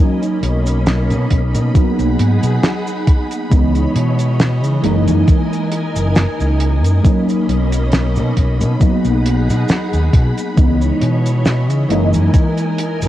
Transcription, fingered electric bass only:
0.43 1.12 B1 loud
1.11 1.24 B2 medium
1.31 1.56 B1 medium
1.55 1.68 B2 medium
1.99 2.12 B1 medium
2.19 2.35 G#2 medium
2.43 2.56 B2 medium
3.52 3.82 C#2 loud
3.95 4.64 B2 loud
4.64 4.77 C#3 medium
4.84 5.09 F#1 medium
5.08 5.21 F#2 medium
5.96 6.24 F#1 medium
6.40 6.84 C#2 medium
6.84 6.98 F#2 loud
7.49 8.18 B1 loud
8.17 8.30 B2 medium
8.37 8.62 B1 medium
8.61 8.74 B2 medium
9.05 9.51 B1 medium
9.49 9.62 B2 medium
9.93 10.06 D#2 medium
10.13 10.29 B2 medium
10.57 10.88 C#2 loud
11.02 11.70 B2 loud
11.70 11.83 C#3 loud
11.90 12.15 F#1 medium
12.14 12.27 F#2 medium
13.02 13.08 F#1 medium

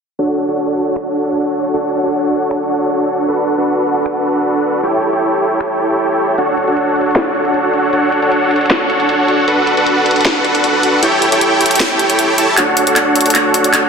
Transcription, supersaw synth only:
0.19 0.46 D4 medium
0.19 0.46 F#4 medium
0.19 0.46 A4 medium
0.19 0.46 C#5 medium
0.19 0.46 F#5 medium
0.48 1.71 D4 medium
0.48 1.71 F#4 medium
0.48 1.71 A4 medium
0.48 1.71 C#5 medium
0.48 1.71 F#5 medium
1.74 2.01 D4 medium
1.74 2.01 F#4 medium
1.74 2.01 A4 medium
1.74 2.01 C#5 medium
1.74 2.01 F#5 loud
2.03 3.26 D4 medium
2.03 3.26 F#4 medium
2.03 3.26 A4 medium
2.03 3.26 C#5 medium
2.03 3.26 F#5 medium
3.28 3.55 D4 medium
3.28 3.55 F#4 medium
3.28 3.56 A4 medium
3.28 3.55 B4 medium
3.28 3.55 F#5 medium
3.58 4.81 D4 medium
3.58 4.81 F#4 medium
3.58 4.81 A4 medium
3.58 4.81 B4 medium
3.58 4.81 F#5 medium
4.83 5.10 E4 medium
4.83 5.10 G4 medium
4.83 5.10 A4 medium
4.83 5.10 C#5 medium
4.83 5.10 G5 loud
5.13 6.36 E4 medium
5.13 6.36 G4 medium
5.13 6.36 A4 medium
5.13 6.36 C#5 medium
5.13 6.36 G5 medium
6.38 6.65 D4 medium
6.38 6.65 F#4 medium
6.38 6.65 A4 medium
6.38 6.65 C#5 medium
6.38 6.65 F#5 medium
6.68 7.91 D4 medium
6.68 7.91 F#4 medium
6.68 7.91 A4 medium
6.68 7.91 C#5 medium
6.68 7.91 F#5 medium
7.93 8.20 D4 medium
7.93 8.20 F#4 medium
7.93 8.20 A4 medium
7.93 8.20 C#5 medium
7.93 8.20 F#5 loud
8.22 9.46 D4 medium
8.22 9.46 F#4 medium
8.22 9.46 A4 medium
8.22 9.46 C#5 medium
8.22 9.46 F#5 medium
9.48 9.75 D4 medium
9.48 9.75 F#4 medium
9.48 9.75 A4 medium
9.48 9.75 B4 medium
9.48 9.75 F#5 medium
9.77 11.00 D4 medium
9.77 11.00 F#4 medium
9.77 11.00 A4 medium
9.77 11.00 B4 medium
9.77 11.00 F#5 medium
11.03 11.30 E4 medium
11.03 11.30 G4 medium
11.03 11.30 A4 medium
11.03 11.30 C#5 medium
11.03 11.30 G5 loud
11.32 12.36 E4 medium
11.32 12.36 G4 medium
11.32 12.36 A4 medium
11.32 12.36 C#5 medium
11.32 12.36 G5 medium
12.38 12.55 E4 medium
12.38 12.55 G4 medium
12.38 12.55 A4 medium
12.38 12.55 C#5 medium
12.38 12.55 A5 medium
12.57 12.85 D4 medium
12.57 12.85 F#4 medium
12.57 12.85 A4 medium
12.57 12.85 C#5 medium
12.57 12.85 F#5 medium
12.87 13.88 D4 medium
12.87 13.88 F#4 medium
12.87 13.88 A4 medium
12.87 13.88 C#5 medium
12.87 13.88 F#5 medium

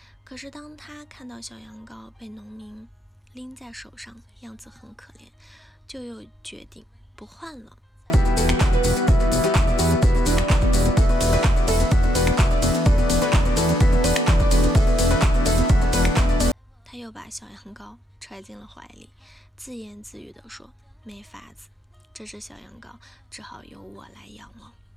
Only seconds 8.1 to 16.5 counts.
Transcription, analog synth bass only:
8.14 8.30 E1 loud
8.37 8.53 E1 medium
8.61 8.77 E1 medium
8.84 8.93 E1 medium
9.08 9.24 E1 medium
9.32 9.40 E1 medium
9.55 9.71 E1 loud
9.79 9.95 E2 medium
10.03 10.19 E1 medium
10.26 10.42 E1 loud
10.50 10.66 E1 medium
10.73 10.89 E1 medium
10.97 11.05 E1 loud
11.21 11.37 E1 medium
11.44 11.52 E1 loud
11.68 11.84 E1 medium
11.92 12.08 E1 loud
12.15 12.31 E1 loud
12.39 12.55 E1 medium
12.62 12.71 E1 medium
12.86 13.02 E1 medium
13.10 13.18 E1 medium
13.33 13.49 E1 loud
13.57 13.73 E2 medium
13.81 13.97 E1 medium
14.04 14.12 E1 medium
14.28 14.44 E2 medium
14.51 14.67 E1 medium
14.75 14.83 E1 loud
14.99 15.15 E1 medium
15.22 15.30 E1 loud
15.46 15.62 E1 medium
15.70 15.86 E1 loud
15.93 16.09 E1 loud
16.17 16.33 E1 medium
16.40 16.48 E1 medium

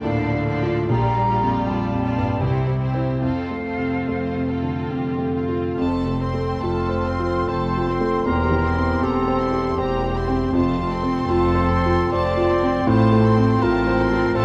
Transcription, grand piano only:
0.00 0.85 D2 soft
0.00 0.05 A2 soft
0.00 0.92 A#2 soft
0.00 0.34 A3 soft
0.05 0.50 A2 soft
0.34 0.79 A3 soft
0.63 0.90 F4 soft
0.89 2.38 A#1 soft
1.17 1.57 G3 soft
1.41 1.82 F2 soft
1.67 2.07 G3 soft
1.91 2.31 F2 soft
2.17 2.42 G2 soft
2.41 3.19 C2 soft
2.67 3.11 G3 soft
2.94 3.19 E4 soft
2.94 3.20 C5 soft
3.21 5.74 F2 soft
3.51 3.97 A3 soft
3.78 4.25 C3 soft
4.09 4.53 A3 soft
4.36 4.80 C3 soft
4.63 4.91 D3 soft
4.91 5.38 C3 soft
5.18 5.67 A3 soft
5.49 5.78 F4 soft
5.78 8.22 F2 soft
6.06 6.50 C3 soft
6.34 6.78 A3 soft
6.63 7.09 F4 soft
6.89 7.37 C5 soft
7.20 7.65 F4 soft
7.49 7.91 C5 soft
7.77 8.17 F4 soft
8.01 8.26 A3 soft
8.26 10.49 E2 soft
8.51 8.92 E3 soft
8.75 9.17 C4 soft
9.02 9.43 G4 soft
9.28 9.68 C5 soft
9.52 9.93 G4 soft
9.78 10.19 C5 soft
10.02 10.43 G4 soft
10.28 10.53 C4 soft
10.52 12.82 F2 soft
10.77 11.18 C3 soft
11.03 11.44 C4 soft
11.30 11.73 F4 soft
11.55 12.00 C5 soft
11.86 12.28 F4 soft
12.12 12.53 C5 soft
12.37 12.77 F4 soft
12.63 12.87 C4 soft
12.87 14.44 A2 medium
13.12 13.52 A3 soft
13.38 13.77 C4 soft
13.63 14.01 F4 medium
13.87 14.25 C5 soft
14.13 14.44 F4 soft
14.35 14.44 C5 soft

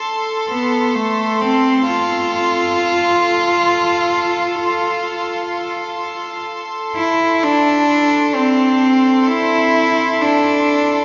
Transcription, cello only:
0.48 0.97 B3 medium
0.96 1.43 A3 medium
1.42 1.84 C4 medium
1.85 6.43 F4 loud
6.96 7.45 E4 medium
7.44 8.37 D4 loud
8.36 9.29 C4 medium
9.27 10.23 E4 loud
10.21 11.04 D4 medium

